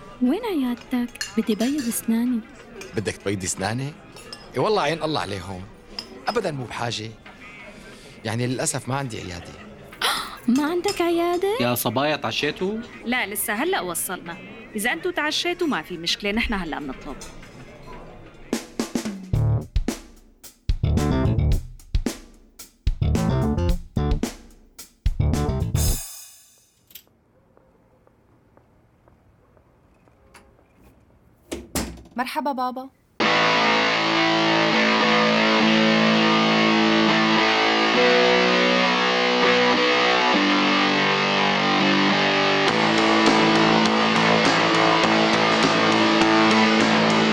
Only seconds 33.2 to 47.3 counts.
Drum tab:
RD |----------------|----------------|----------------|----------------|
SD |----------------|----------------|----------------|----------------|
BD |----------------|----------------|----------------|----------------|

RD |x-x-x-x-x-x-x-x-|x-x-x-x-x-x-x-x-|
SD |----o-------o---|---oo-------o---|
BD |o-------o-------|o-o-----o-------|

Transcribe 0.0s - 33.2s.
وين عيادتك؟ بدي أبيض أسناني. بدك تبيضي أسناني؟ إي والله عين الله عليهم. ابدا مو بحاجة. يعني للأسف ما عندي عيادة. ما عندك عيادة؟ يا صبايا تعشيتوا؟ لا لسه هلأ وصلنا. إذا أنتوا تعشيتوا ما في مشكلة. نحن هلأ بنطلب. مرحبا بابا.